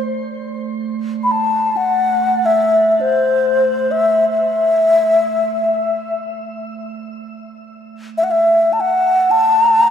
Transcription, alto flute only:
1.24 B5
1.31 A5
1.77 F#5
2.46 E5
2.91 E5
3.01 C5
3.91 E5
4.30 E5
8.18 E5
8.24 F#5
8.31 E5
8.73 A5
8.80 F#5
9.31 A5

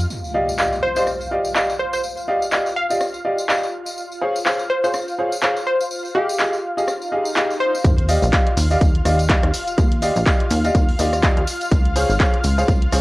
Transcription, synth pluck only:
0.83 C5
0.97 C5
1.79 C5
1.93 C5
2.76 F5
4.70 C5
4.84 C5
5.67 C5
6.15 G4
7.60 C5

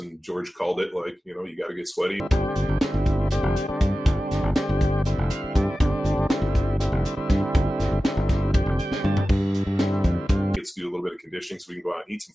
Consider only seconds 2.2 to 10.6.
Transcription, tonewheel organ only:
2.31 D3 G3 C4 G4
2.81 D3 G3 C4 E4
3.31 D3 G3 C4 G4
3.68 D3 G3 C4 D4
4.55 D3 G3 C4 G4
5.05 D3 G3 C4 E4
5.30 F5
5.56 D5
5.80 D3 G3 C4 D4
6.29 D3 G3 C4 E4
6.80 D3 G3 C4 E4
7.16 D3 G3 C4 E4
8.04 D3 G3 C4 E4
8.54 D3 G3 C4 G4
8.79 G5
9.04 A5
9.80 D3 G3 C4 E4
10.29 D3 G3 C4 F4

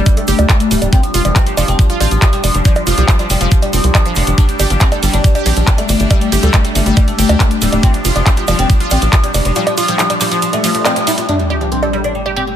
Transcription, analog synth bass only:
0.28 G1
0.39 D2
0.71 D1
0.82 D1
1.14 F1
1.25 F1
1.57 F1
1.68 F1
2.01 A1
2.11 A1
2.44 F1
2.54 F1
2.87 F1
2.98 C2
3.30 F1
3.41 F1
3.73 F1
3.84 C2
4.16 F1
4.27 F1
4.60 G1
4.70 G1
5.03 G1
5.13 G1
5.46 A#1
5.57 A#1
5.89 G1
6.00 G1
6.32 G1
6.43 D2
6.75 G1
6.86 G1
7.18 G1
7.29 D2
7.62 D1
7.72 D1
8.05 F1
8.16 F1
8.48 F1
8.59 F1
8.91 A1
9.02 A1
9.34 F1
9.45 F1

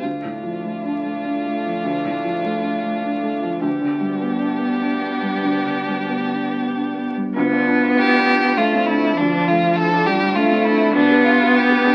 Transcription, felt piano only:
0.02 D2
0.24 A2
0.43 F3
0.64 A3
0.84 D4
1.04 A3
1.25 D4
1.45 A3
1.66 F3
1.84 D2
2.05 A2
2.24 F3
2.43 A3
2.64 D4
2.83 A3
3.03 D4
3.23 A3
3.43 F3
3.62 D2
3.81 D3
4.00 G3
4.20 B3
4.40 D4
4.58 B3
4.80 D4
5.00 B3
5.22 G3
5.43 D2
5.66 D3
5.87 G3
6.09 B3
6.30 D4
6.51 B3
6.74 D4
6.94 B3
7.16 G3
7.36 D2
7.53 F4
7.68 D4
7.83 F4
7.98 E4
8.13 F4
8.29 D4
8.45 F4
8.59 D4
8.74 C4
8.89 D4
9.05 F4
9.20 D2
9.36 D4
9.50 A3
9.63 F4
9.80 E4
9.92 F4
10.09 D4
10.23 F4
10.37 D4
10.51 C4
10.67 D4
10.82 F4
10.95 D2
11.10 G4
11.25 D4
11.41 G4
11.53 F4
11.70 G4
11.84 D4

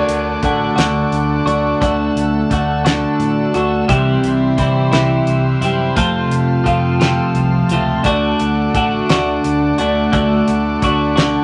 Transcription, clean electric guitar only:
Already playing: D3 A3 D4 F#4
0.43 D3 A3 D4 F#4
0.76 D3 A3 D4 F#4
1.46 A3 D4 F#4
1.81 D3 A3 D4 F#4
2.50 D3 A3 D4 F#4
2.85 D3 A3 D4 F#4
3.54 A3 D4 F#4
3.88 C3 E3 G3 C4 E4
4.57 E3 G3 C4 E4
4.92 C3 E3 G3 C4 E4
5.61 G3 C4 E4
5.95 F2 C3 F3 A3 C4 F4
6.64 F3 A3 C4 F4
7.00 F2 C3 F3 A3 C4 F4
7.71 F3 A3 C4 F4
8.03 D3 A3 D4 F#4
8.75 D3 A3 D4 F#4
9.09 D3 A3 D4 F#4
9.78 A3 D4 F#4
10.12 D3 A3 D4 F#4
10.82 D3 A3 D4 F#4
11.16 D3 A3 D4 F#4

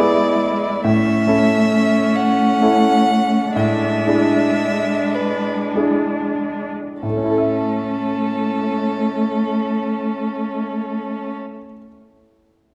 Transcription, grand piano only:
Already playing: A2 B3 E4 G#4
0.84 A2
1.27 C#4 E4 A4
2.62 C#4 E4 A4
3.56 A2
4.07 D4 E4 G#4
5.76 D4 E4 G#4
7.03 A2
7.10 A3
7.17 C#4
7.23 E4
7.31 A4
7.38 E5

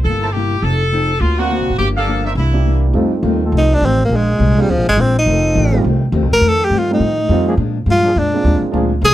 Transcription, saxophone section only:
0.04 A4
0.33 G4
0.63 A4
1.20 F4
1.38 F#4
1.78 G4
1.97 A4
2.38 E4

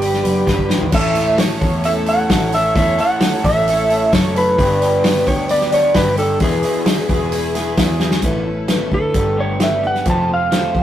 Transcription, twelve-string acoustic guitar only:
0.02 G3 D4 G4 B4
0.48 G3 D4 G4 B4
0.70 D4 G4 B4
0.92 A2 E3 A3 C#4 E4 A4
1.39 A3 C#4 E4 A4
1.84 A2 E3 A3 C#4 E4 A4
2.30 A3 C#4 E4 A4
2.54 A3 C#4 E4 A4
2.77 A2 E3 A3 C#4 E4 A4
3.21 A3 C#4 E4 A4
3.45 A3 C#4 E4 A4
3.68 A2 E3 A3 C#4 E4 A4
4.13 A3 C#4 E4 A4
4.36 A3 C#4 E4 A4
4.60 G2 D3 G3 B3 D4 G4
5.04 G3 B3 D4 G4
5.27 G3 B3 D4 G4
5.50 G2 D3 G3 B3 D4 G4
5.95 G3 B3 D4 G4
6.19 G3 B3 D4 G4
6.42 E3 B3 E4 G#4
6.86 E3 B3 E4 G#4
7.10 B3 E4 G#4
7.32 E3 B3 E4 G#4
7.77 E3 B3 E4 G#4
8.01 B3 E4 G#4
8.23 A3 C#4 E4 B4
8.70 A3 C#4 E4 B4
8.91 C#4 E4 B4
9.15 A3 D4 G4 B4
9.61 G3 A3 D4 G4 B4
9.84 D4 G4 B4
10.06 F3 A3 C4 G4 C5
10.52 F3 A3 C4 G4 C5
10.75 A3 G4 C5

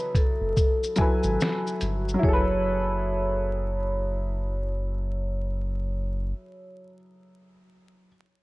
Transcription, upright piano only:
Already playing: F#3 E4 G#4 A4 B4
0.96 F#3 E4 A4 G#5
1.01 B4
2.14 F#3
2.19 E4
2.24 G#4
2.28 A4
2.33 B4

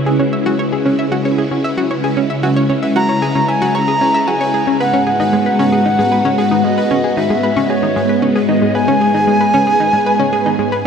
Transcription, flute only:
2.96 A#5
3.49 G#5
3.75 A#5
4.27 G#5
4.80 F#5
5.07 F#5
6.64 D#5
7.17 E5
7.70 C#5
8.49 D#5
8.75 G#5

